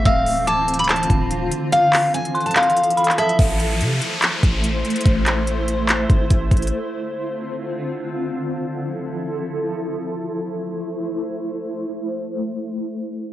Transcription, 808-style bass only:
\new Staff \with { instrumentName = "808-style bass" } { \clef bass \time 4/4 \key a \minor \tempo 4 = 144 d,,2~ d,,8 d,,4 r8 | r1 | a,,4 c8 r4 a,,4 r8 | a,,2~ a,,8 gis,,8 a,,8 a,,8 |
r1 | r1 | r1 | r1 | }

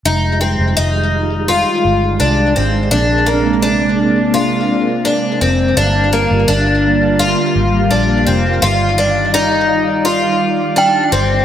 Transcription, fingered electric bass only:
\new Staff \with { instrumentName = "Fingered electric bass" } { \clef bass \time 4/4 \key f \dorian \tempo 4 = 84 f,,8. f,,16 f,,4~ f,,16 r16 g,,8 c,8 aes,,8 | bes,,2.~ bes,,8 f,,8 | g,,8. g,,16 g,,4~ g,,16 r16 aes,,8 bes,,8 f,,8 | g,,2.~ g,,8 g,,8 | }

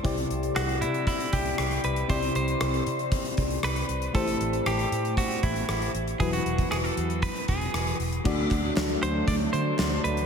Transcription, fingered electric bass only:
\new Staff \with { instrumentName = "Fingered electric bass" } { \clef bass \time 4/4 \key c \lydian \tempo 4 = 117 c,8 c,8 c,8 c8. r16 c,8 c,8 c,8 | c,8 c,8 c,8 c8. r16 c,8 c,8 c,8 | a,,8 a,,8 a,,8 a,8. r16 a,,8 a,,8 a,,8 | e,,8 e,,8 e,,8 e,8. r16 e,,8 e,,8 e,,8 |
d,8 d,8 d,8 d,8 d,8 d8 d,8 d,8 | }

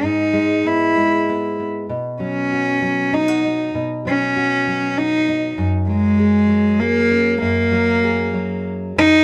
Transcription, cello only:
\new Staff \with { instrumentName = "Cello" } { \time 3/4 \key b \major \tempo 4 = 97 dis'4 e'4. r8 | r8 cis'4. dis'4 | r8 cis'4. dis'4 | r8 gis4. ais4 |
ais2 r8 dis'8 | }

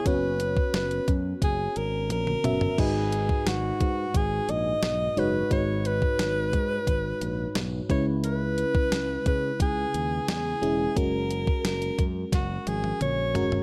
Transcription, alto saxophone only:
\new Staff \with { instrumentName = "Alto saxophone" } { \time 4/4 \key gis \minor \tempo 4 = 88 b'4 b'8 r8 gis'8 ais'8 ais'4 | gis'4 fis'4 gis'8 dis''4 b'8 | cis''8 b'2~ b'8 r8 cis''8 | b'4. b'8 gis'4 gis'4 |
ais'4 ais'8 r8 fis'8 gis'8 cis''4 | }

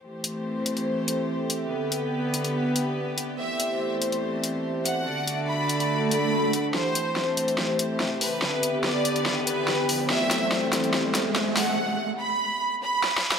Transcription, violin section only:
\new Staff \with { instrumentName = "Violin section" } { \time 4/4 \key a \dorian \tempo 4 = 143 r1 | r1 | e''4. r2 fis''8~ | fis''4 b''4. b''4. |
c''4. r2 b'8~ | b'4 d''4. b'4. | e''4. r2 fis''8~ | fis''4 b''4. b''4. | }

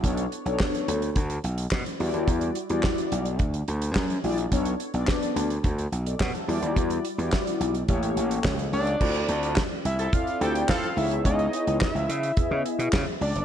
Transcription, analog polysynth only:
\new Staff \with { instrumentName = "Analog polysynth" } { \time 4/4 \key b \minor \tempo 4 = 107 << { r1 | r1 | r2 r8. <a' d''>16 <cis'' fis''>16 <e'' a''>8 r16 | r1 |
\key d \lydian r1 | r1 | } \\ { <b d' a' cis''>16 r8 <b d' a' cis''>4 r4. r16 <g e' fis' d''>8~ | <g e' fis' d''>8 r16 <g e' fis' d''>4 r4. r16 <g e' fis' d''>16 r16 | <b d' a' cis''>16 r8 <b d' a' d''>4 r4. r16 <g e' fis' d''>8~ | <g e' fis' d''>8 r16 <g e' fis' d''>4 r16 <bes g' a' cis''>4~ <bes g' a' cis''>16 r16 <bes g' a' cis''>16 r16 |
<c' e' f' a' d''>4 r4 <c' e' f' a' d''>4 r8 <b dis' e' gis' cis''>8~ | <b dis' e' gis' cis''>4 r4 <b e' gis' dis'' e''>4 r4 | } >> }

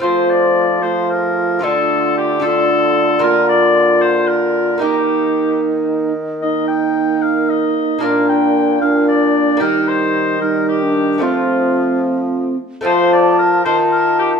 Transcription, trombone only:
\new Staff \with { instrumentName = "Trombone" } { \time 6/8 \key f \mixolydian \tempo 4. = 75 a4. a4. | a4. a4. | bes2. | bes2~ bes8 r8 |
bes2. | bes4. bes4. | g4. g4. | a2~ a8 r8 |
f'4. f'4. | }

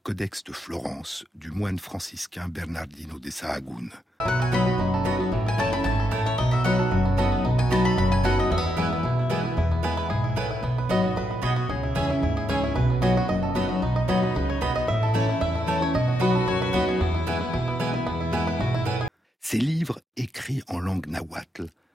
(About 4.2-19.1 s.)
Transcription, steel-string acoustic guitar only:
\new Staff \with { instrumentName = "Steel-string acoustic guitar" } { \time 4/4 \key e \major \tempo 4 = 226 << { r4 <fis b dis' fis'>8 <dis' fis'>8 r4 <fis b dis' fis'>8 <dis' fis'>8 | r4 <e a cis' e'>8 <cis' e'>8 r2 | r4 <fis b dis' fis'>8 fis'8 r4 <fis b dis' fis'>4 | r4 <fis b dis' fis'>4 r4 <fis b dis' fis'>4 |
r4 <e gis b e'>8 <b e'>8 r4 <e gis b e'>8 <b e'>8 | r4 <e gis b e'>4 r2 | r4 <fis b dis' fis'>8 <dis' fis'>8 r2 | r4 <e gis cis' e'>8 <cis' e'>8 r4 <e gis cis' e'>8 <cis' e'>8 |
r4 <fis b dis' fis'>8 <dis' fis'>8 r4 <fis b dis' fis'>8 <dis' fis'>8 | r4 <fis b dis' fis'>8 <dis' fis'>8 r2 | r4 <e a cis' e'>8 <cis' e'>8 r4 <e a cis' e'>8 <cis' e'>8 | r4 <fis b dis' fis'>8 <dis' fis'>8 r4 <fis b dis' fis'>4 |
r4 <e gis b e'>8 <b e'>8 r4 <e gis b e'>8 <b e'>8 | r4 <e gis b e'>4 r2 | } \\ { b,2 fis,2 | a,2 gis,4 a,4 | b,2 fis,2 | b,2 fis,2 |
e,2 b,2 | e,2 gis,4 a,4 | b,2 a,4 b,4 | cis2 gis,2 |
b,2 fis,2 | b,2 cis4 b,4 | a,2 e,2 | b,2 fis,2 |
e,2 b,2 | e,2 gis,4 a,4 | } >> }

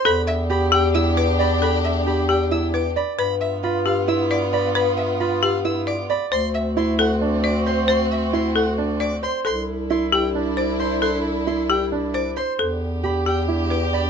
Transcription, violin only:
\new Staff \with { instrumentName = "Violin" } { \time 7/8 \key c \major \tempo 4 = 134 b''8 e''8 b''8 g''8 e'''8 d'''8 b''8 | b''8 e''8 b''8 g''8 e'''8 d'''8 b''8 | b''8 e''8 b''8 f''8 e'''8 d'''8 b''8 | b''8 e''8 b''8 f''8 e'''8 d'''8 b''8 |
c'''8 e''8 c'''8 fis''8 r8 d'''8 c'''8 | c'''8 e''8 c'''8 fis''8 r8 d'''8 c'''8 | c'''8 r8 c'''8 g''8 r8 d'''8 c'''8 | c'''8 r8 c'''8 g''8 r8 d'''8 c'''8 |
r4 b''8 g''8 r8 d'''8 b''8 | }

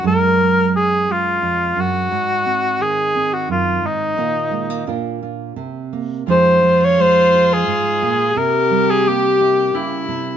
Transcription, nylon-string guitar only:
\new Staff \with { instrumentName = "Nylon-string guitar" } { \clef bass \time 3/4 \key bes \phrygian \tempo 4 = 87 << { <ges aes>8 aes4 aes4.~ | aes8 c'4 c'4. | <ees bes ees' f'>8 aes16 bes16 <d' f' bes'>8 f'8 r8 bes8 | \key f \minor <f aes ees' aes'>4 aes8 aes'4. |
r4 bes8 e'4. | } \\ { ges,2 f,8 ges,8 | aes,4 ees4 ges,8 aes,8 | bes,4 bes,4 c4 | f,8 f4. aes,8 bes,8 |
c8 g4. des8 c8 | } >> }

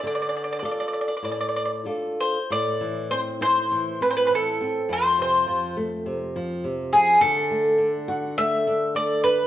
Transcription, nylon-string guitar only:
\new Staff \with { instrumentName = "Nylon-string guitar" } { \time 4/4 \key d \minor \tempo 4 = 102 d4 <d' f' a'>4 a,4 <d' f' a'>4 | \key a \minor a,8 e8 c'8 e'8 e8 c'8 e8 c'8 | f,8 c8 f8 a8 c8 f8 c8 f8 | d8 a8 d'8 fis'8 a8 d'8 a8 d'8 | }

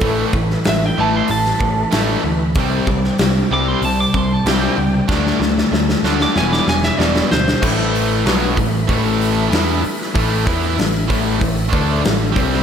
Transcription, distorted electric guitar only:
\new Staff \with { instrumentName = "Distorted electric guitar" } { \clef bass \time 4/4 \key a \minor \tempo 4 = 95 <a, e a>8 <a, e>8 <a, e>8 <a, e a>8 <a, e>8 <a, e>8 <a, e a>8 <a, e>8 | <c g c'>8 <c g>8 <c g>8 <c g c'>8 <c g>8 <c g>8 <c g c'>8 <c g>8 | <d a d'>8 <d a>8 <d a>8 <d a d'>8 <e, b, e>8 <e, b,>8 <e, b, e>8 <e, b,>8 | <a, e a>4 <b, fis b>8 <a, e>8 <a, e a>4 <e b e'>8 r8 |
<a, e a>8 <e b e'>8 <a, e>8 <a, e a>8 <a, e>8 <d a d'>8 <a, e>8 <c g c'>8 | }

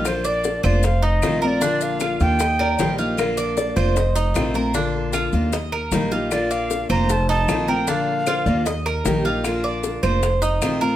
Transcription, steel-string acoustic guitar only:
\new Staff \with { instrumentName = "Steel-string acoustic guitar" } { \time 4/4 \key bes \major \tempo 4 = 153 <d bes d' f'>4. <bes d' f'>8 r4 <c ees a c' f'>8 <a c' f'>8 | <d bes d' f'>4. <bes d' f'>8 r4 <ees g bes ees' g'>8 <bes ees' g'>8 | <d bes d' f'>4. <bes d' f'>8 r4 <c ees a c' f'>8 <a c' f'>8 | <d bes d' f'>4. <bes d' f'>8 r4 <ees g bes ees' g'>8 <bes ees' g'>8 |
<d bes d' f'>4. <bes d' f'>8 r4 <c ees a c' f'>8 <a c' f'>8 | <d bes d' f'>4. <bes d' f'>8 r4 <ees g bes ees' g'>8 <bes ees' g'>8 | <d bes d' f'>4. <bes d' f'>8 r4 <c ees a c' f'>8 <a c' f'>8 | }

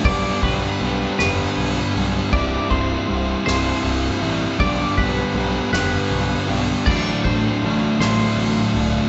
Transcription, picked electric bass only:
\new Staff \with { instrumentName = "Picked electric bass" } { \clef bass \time 6/8 \key g \mixolydian \tempo 4. = 53 b,,8 b,,8 b,,8 f,,8 b,,8 b,,8 | c,,8 c,,8 c,,8 c,,8 c,,8 a,,8 | b,,8 b,,8 b,,8 f,,8 b,,8 b,,8 | a,,8 a,,8 a,,8 a,,8 a,,8 c,,8 | }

